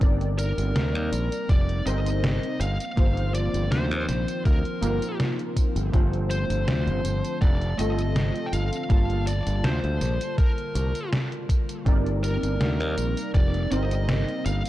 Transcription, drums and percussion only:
0.01 kick loud
0.01 closed hi-hat medium
0.01 tambourine soft
0.21 closed hi-hat soft
0.39 closed hi-hat medium
0.39 tambourine medium
0.58 closed hi-hat medium
0.58 tambourine soft
0.76 snare loud
0.76 closed hi-hat medium
0.76 tambourine soft
0.95 closed hi-hat soft
1.13 closed hi-hat medium
1.13 tambourine medium
1.32 closed hi-hat medium
1.32 tambourine soft
1.49 kick loud
1.49 closed hi-hat medium
1.49 tambourine soft
1.69 closed hi-hat soft
1.87 closed hi-hat loud
1.87 tambourine medium
2.06 closed hi-hat medium
2.06 tambourine soft
2.24 snare loud
2.24 closed hi-hat medium
2.24 tambourine soft
2.43 closed hi-hat soft
2.61 closed hi-hat medium
2.61 tambourine medium
2.80 closed hi-hat medium
2.80 tambourine soft
2.97 kick loud
2.97 closed hi-hat medium
2.97 tambourine soft
3.17 closed hi-hat soft
3.35 closed hi-hat medium
3.35 tambourine medium
3.54 closed hi-hat medium
3.54 tambourine soft
3.72 snare loud
3.72 closed hi-hat medium
3.72 tambourine soft
3.91 closed hi-hat soft
4.09 snare soft
4.09 closed hi-hat medium
4.09 tambourine medium
4.28 closed hi-hat medium
4.28 tambourine soft
4.45 kick loud
4.45 closed hi-hat medium
4.45 tambourine soft
4.65 closed hi-hat soft
4.83 closed hi-hat loud
4.83 tambourine medium
5.02 closed hi-hat medium
5.02 tambourine soft
5.20 snare loud
5.20 closed hi-hat medium
5.20 tambourine soft
5.39 closed hi-hat soft
5.57 kick medium
5.57 closed hi-hat loud
5.57 tambourine medium
5.76 closed hi-hat medium
5.76 tambourine soft
5.94 kick loud
5.94 closed hi-hat medium
5.94 tambourine soft
6.13 closed hi-hat soft
6.31 closed hi-hat medium
6.31 tambourine medium
6.50 closed hi-hat medium
6.50 tambourine soft
6.68 snare loud
6.68 closed hi-hat medium
6.68 tambourine soft
6.87 closed hi-hat soft
7.05 closed hi-hat loud
7.05 tambourine medium
7.25 closed hi-hat medium
7.25 tambourine soft
7.42 kick loud
7.42 closed hi-hat soft
7.42 tambourine soft
7.61 closed hi-hat soft
7.79 closed hi-hat loud
7.79 tambourine medium
7.99 closed hi-hat medium
7.99 tambourine soft
8.16 snare loud
8.16 closed hi-hat medium
8.16 tambourine soft
8.36 closed hi-hat soft
8.53 closed hi-hat medium
8.53 tambourine medium
8.73 closed hi-hat medium
8.73 tambourine soft
8.90 kick loud
8.90 closed hi-hat medium
8.90 tambourine soft
9.10 closed hi-hat soft
9.27 closed hi-hat medium
9.27 tambourine medium
9.47 closed hi-hat medium
9.47 tambourine soft
9.64 snare loud
9.64 closed hi-hat medium
9.64 tambourine soft
9.84 closed hi-hat soft
10.01 snare soft
10.01 closed hi-hat medium
10.01 tambourine medium
10.21 closed hi-hat medium
10.21 tambourine soft
10.38 kick loud
10.38 closed hi-hat medium
10.38 tambourine soft
10.58 closed hi-hat soft
10.76 closed hi-hat medium
10.76 tambourine medium
10.95 closed hi-hat medium
10.95 tambourine soft
11.13 snare loud
11.13 closed hi-hat medium
11.13 tambourine soft
11.32 closed hi-hat soft
11.49 kick medium
11.49 closed hi-hat medium
11.49 tambourine medium
11.69 closed hi-hat medium
11.69 tambourine soft
11.86 kick loud
11.86 closed hi-hat medium
11.86 tambourine soft
12.06 closed hi-hat soft
12.24 closed hi-hat medium
12.24 tambourine medium
12.43 closed hi-hat medium
12.43 tambourine soft
12.61 snare loud
12.61 closed hi-hat medium
12.61 tambourine soft
12.80 closed hi-hat soft
12.98 closed hi-hat medium
12.98 tambourine medium
13.17 closed hi-hat medium
13.17 tambourine soft
13.34 kick loud
13.34 closed hi-hat medium
13.34 tambourine soft
13.54 closed hi-hat soft
13.72 closed hi-hat medium
13.72 tambourine medium
13.91 closed hi-hat soft
13.91 tambourine soft
14.09 snare loud
14.09 closed hi-hat soft
14.09 tambourine soft
14.29 closed hi-hat soft
14.46 closed hi-hat medium
14.46 tambourine medium

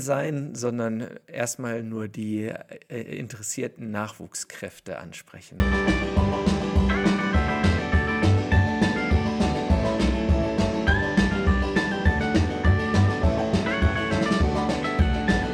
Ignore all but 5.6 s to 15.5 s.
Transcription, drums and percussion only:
5.73 snare soft
5.73 ride medium
5.88 snare loud
5.88 ride medium
6.02 ride medium
6.17 kick loud
6.17 ride medium
6.32 ride medium
6.46 snare loud
6.46 ride medium
6.61 ride medium
6.76 kick loud
6.76 ride medium
6.90 ride medium
7.05 snare loud
7.05 ride medium
7.20 ride medium
7.34 kick loud
7.34 ride medium
7.49 ride medium
7.64 snare loud
7.64 ride medium
7.79 ride medium
7.93 kick loud
7.93 ride medium
8.08 ride medium
8.23 snare loud
8.23 ride medium
8.37 ride medium
8.52 kick loud
8.52 ride medium
8.67 ride medium
8.81 snare loud
8.81 ride medium
8.96 ride medium
9.11 kick loud
9.11 ride medium
9.25 ride medium
9.40 snare loud
9.40 ride medium
9.55 snare soft
9.55 ride medium
9.70 kick loud
9.70 ride medium
9.84 snare soft
9.84 ride medium
10.00 snare loud
10.00 ride medium
10.14 ride medium
10.29 kick loud
10.29 ride medium
10.43 ride medium
10.58 snare loud
10.58 ride medium
10.73 ride medium
10.87 kick loud
10.87 ride medium
11.02 ride medium
11.17 snare loud
11.17 ride medium
11.32 ride medium
11.47 kick loud
11.47 ride medium
11.62 ride medium
11.76 snare loud
11.76 ride medium
11.91 ride medium
12.05 kick loud
12.05 ride medium
12.20 snare soft
12.20 ride medium
12.34 snare loud
12.34 ride medium
12.50 ride medium
12.64 kick loud
12.64 ride medium
12.79 ride medium
12.94 snare loud
12.94 ride medium
13.09 snare soft
13.09 ride medium
13.23 kick loud
13.23 ride medium
13.38 ride medium
13.53 snare loud
13.53 ride medium
13.68 snare soft
13.68 ride medium
13.82 kick loud
13.82 ride medium
13.97 ride medium
14.11 snare medium
14.21 snare medium
14.30 snare loud
14.40 kick loud
14.40 ride medium
14.55 snare soft
14.55 ride medium
14.69 snare loud
14.69 ride medium
14.84 snare soft
14.84 ride medium
14.98 kick loud
14.98 ride medium
15.13 snare soft
15.13 ride medium
15.29 snare loud
15.29 ride medium
15.43 ride medium

